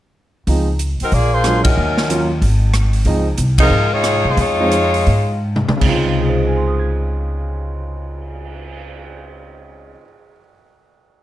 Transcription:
0.47 0.96 C#2 medium
0.47 0.66 F3 soft
0.47 0.66 G#3 soft
0.47 0.66 C4 soft
0.47 0.67 D#4 medium
0.47 kick soft
0.47 open hi-hat soft
0.79 closed hi-hat soft
1.00 1.13 F#3 medium
1.00 1.13 C4 medium
1.00 1.13 D#4 medium
1.00 1.13 A#4 medium
1.00 muted upright bass stroke soft
1.00 open hi-hat soft
1.12 1.74 A#1 medium
1.12 1.32 A#3 medium
1.12 1.32 F4 medium
1.12 1.31 G#4 medium
1.12 1.33 D5 medium
1.12 kick soft
1.12 open hi-hat soft
1.32 1.65 A#3 medium
1.32 1.65 F4 medium
1.32 1.65 G#4 medium
1.32 1.65 C5 medium
1.44 1.63 F#3 medium
1.44 1.63 G#3 soft
1.44 1.64 D4 soft
1.44 1.64 F4 medium
1.44 cross-stick medium
1.44 closed hi-hat soft
1.63 2.25 F#3 medium
1.63 2.25 C#4 medium
1.63 2.25 D#4 medium
1.63 2.25 A#4 medium
1.63 kick medium
1.63 ride medium
1.77 2.39 D#2 medium
1.97 snare soft
2.09 2.28 F#3 medium
2.09 2.28 A#3 medium
2.09 2.28 C#4 soft
2.09 2.28 F4 medium
2.09 closed hi-hat soft
2.42 3.03 G#1 medium
2.42 kick soft
2.42 open hi-hat soft
2.73 cross-stick medium
2.73 closed hi-hat soft
2.93 open hi-hat soft
3.05 3.36 C#2 medium
3.05 3.25 F3 soft
3.05 3.25 G#3 soft
3.05 3.25 C4 soft
3.05 3.25 D#4 medium
3.05 kick soft
3.05 open hi-hat soft
3.38 3.69 C2 medium
3.38 closed hi-hat soft
3.58 3.70 F3 medium
3.58 3.71 G#3 medium
3.58 3.90 G#3 medium
3.58 3.71 C4 medium
3.58 3.71 D#4 medium
3.58 3.91 D#4 medium
3.58 3.91 F4 medium
3.58 3.91 A#4 medium
3.58 kick medium
3.58 ride medium
3.70 4.21 G#2 medium
3.93 4.26 G#3 medium
3.93 4.27 D#4 medium
3.93 4.26 F4 medium
3.93 4.26 C#5 loud
4.04 cross-stick medium
4.04 closed hi-hat soft
4.25 4.36 C2 medium
4.25 4.40 C5 medium
4.29 4.39 G#3 medium
4.29 4.38 D#4 medium
4.29 4.39 F4 medium
4.37 5.04 F2 medium
4.37 5.41 G#3 medium
4.37 5.41 D#4 medium
4.37 5.41 F4 medium
4.37 5.41 C#5 medium
4.37 kick soft
4.37 open hi-hat soft
4.60 4.72 F3 medium
4.60 4.72 G#3 medium
4.60 4.72 C4 medium
4.60 4.72 D#4 medium
4.71 closed hi-hat soft
4.94 open hi-hat soft
5.07 5.63 G#2 medium
5.07 kick soft
5.07 open hi-hat soft
5.56 mid tom medium
5.68 muted upright bass stroke soft
5.68 mid tom medium
5.77 9.92 C#3 medium
5.77 9.95 G#3 soft
5.81 9.92 C#2 medium
5.81 9.97 C4 soft
5.81 kick medium
5.81 crash medium
5.86 10.01 D#4 soft
5.86 10.04 F4 medium
6.05 cymbal swell soft
6.22 10.32 G#4 soft
6.29 10.35 C5 soft
6.37 10.40 D#5 soft
6.47 10.44 G#5 soft
6.57 10.49 C6 soft
6.68 10.55 D#6 soft
6.79 10.60 G#6 soft

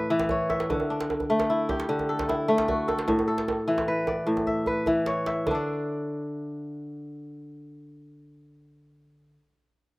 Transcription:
0.00 0.75 A2 medium
0.00 1.13 B4 medium
0.00 0.37 D5 medium
0.00 0.49 E5 medium
0.10 0.75 E3 medium
0.19 djembe slap medium
0.19 djembe tone medium
0.29 0.96 C#5 medium
0.29 djembe bass medium
0.50 1.53 E5 medium
0.50 djembe tone medium
0.60 djembe slap medium
0.70 1.88 D3 medium
0.70 djembe bass medium
0.80 djembe tone medium
0.90 2.58 D4 medium
1.01 djembe slap medium
1.10 djembe tone medium
1.20 djembe bass medium
1.30 2.48 A3 medium
1.30 djembe slap soft
1.40 djembe slap medium
1.40 djembe tone medium
1.50 2.28 E4 medium
1.60 djembe slap soft
1.69 2.74 G4 medium
1.69 djembe tone medium
1.69 djembe bass medium
1.80 djembe slap medium
1.89 3.13 D3 medium
1.99 djembe tone medium
2.09 2.88 A4 medium
2.09 djembe slap soft
2.19 djembe slap medium
2.19 djembe bass medium
2.29 3.85 E4 medium
2.29 djembe tone medium
2.48 4.48 A3 medium
2.58 djembe slap medium
2.58 djembe tone medium
2.68 4.14 F#4 medium
2.68 djembe bass medium
2.88 3.27 A4 medium
2.88 djembe tone medium
2.98 djembe slap medium
3.08 4.25 A2 medium
3.08 djembe bass medium
3.19 djembe tone medium
3.28 4.59 A4 medium
3.38 djembe slap medium
3.48 djembe tone medium
3.68 4.86 E3 medium
3.68 djembe slap soft
3.78 djembe slap medium
3.78 djembe tone medium
3.88 4.67 B4 medium
3.88 djembe slap soft
4.07 5.13 D5 medium
4.07 djembe tone medium
4.27 5.52 A2 medium
4.37 djembe tone medium
4.47 5.26 E5 medium
4.47 djembe bass soft
4.66 5.90 B4 medium
4.66 djembe bass soft
4.86 5.52 E3 medium
4.86 djembe bass medium
5.06 6.22 C#5 medium
5.06 djembe slap soft
5.26 6.30 E5 medium
5.26 djembe slap medium
5.47 9.36 D3 medium
5.47 djembe bass medium
5.51 9.38 D4 medium
5.51 9.40 D5 medium

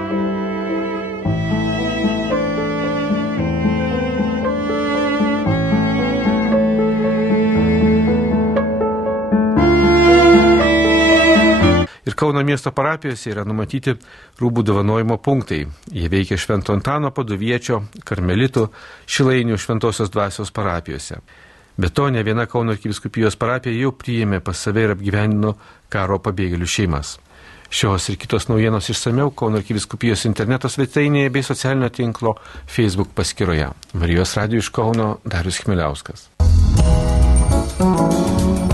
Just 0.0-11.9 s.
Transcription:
0.00 1.27 G2 soft
0.00 0.10 E4 soft
0.00 1.01 E4 soft
0.00 0.13 G4 soft
0.00 0.11 C5 soft
0.00 0.69 C5 soft
0.10 0.65 G3 soft
0.10 0.65 E4 soft
0.10 1.24 A4 medium
0.10 0.65 C5 soft
0.69 1.21 E4 soft
0.69 1.21 C5 soft
1.25 3.35 A1 soft
1.25 2.33 E4 medium
1.25 2.33 E5 medium
1.51 1.94 A3 soft
1.78 2.05 B3 soft
2.04 2.47 A3 soft
2.30 3.40 D4 medium
2.30 2.74 C5 soft
2.30 3.13 C5 soft
2.30 3.41 D5 medium
2.58 3.01 A4 soft
2.84 3.27 C5 soft
3.10 3.54 A3 soft
3.37 3.81 E2 soft
3.37 4.46 C4 medium
3.37 4.47 C5 medium
3.64 4.07 A3 soft
3.91 4.18 B3 soft
4.18 4.60 A3 soft
4.43 5.47 D4 medium
4.43 4.85 C5 soft
4.43 5.24 C5 medium
4.43 5.48 D5 medium
4.69 5.11 A4 soft
4.95 5.37 C5 soft
5.20 5.47 A3 soft
5.46 7.51 A1 medium
5.46 6.53 C#4 medium
5.46 6.55 C#5 medium
5.72 6.15 A3 soft
5.98 6.26 B3 soft
6.25 6.68 A3 soft
6.51 9.07 A3 medium
6.51 9.08 A4 medium
6.51 6.94 C#5 medium
6.51 7.31 C#5 medium
6.79 7.20 A4 soft
7.04 7.45 C#5 medium
7.30 7.71 A3 soft
7.55 7.96 E2 medium
7.81 8.22 A3 medium
8.07 8.32 B3 medium
8.31 8.72 A3 soft
8.56 8.97 C#5 medium
8.56 9.34 C#5 medium
8.81 9.22 A4 medium
9.06 9.48 C#5 medium
9.32 9.58 A3 medium
9.56 11.57 D2 medium
9.56 10.56 F4 loud
9.56 10.62 F5 loud
9.83 10.24 A3 medium
10.08 10.34 B3 soft
10.33 10.74 A3 medium
10.59 11.64 E4 loud
10.59 11.00 D5 medium
10.59 11.38 D5 medium
10.59 11.61 E5 loud
10.84 11.26 A4 medium
11.11 11.52 D5 medium
11.35 11.61 A3 medium
11.61 11.87 F2 medium
11.61 11.87 D4 medium
11.61 11.87 D5 medium

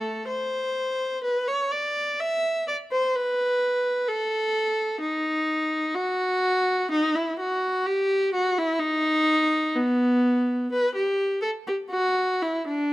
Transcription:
0.00 0.25 A3 medium
0.00 0.29 A4 medium
0.28 1.22 C5 medium
1.24 1.47 B4 medium
1.48 1.72 C#5 medium
1.72 2.19 D5 medium
2.20 2.67 E5 medium
2.68 2.76 D5 medium
2.92 3.14 C5 medium
3.15 4.09 B4 medium
4.08 5.02 A4 medium
5.01 5.93 D#4 medium
5.95 6.90 F#4 medium
6.91 7.14 D#4 medium
7.15 7.39 E4 medium
7.39 7.85 F#4 medium
7.86 8.34 G4 medium
8.34 8.57 F#4 medium
8.58 8.81 E4 medium
8.79 9.76 D#4 medium
9.76 10.71 B3 medium
10.72 10.95 B4 medium
10.95 11.42 G4 medium
11.42 11.50 A4 medium
11.67 11.75 G4 medium
11.90 12.39 F#4 medium
12.42 12.66 E4 medium
12.67 12.92 D4 medium

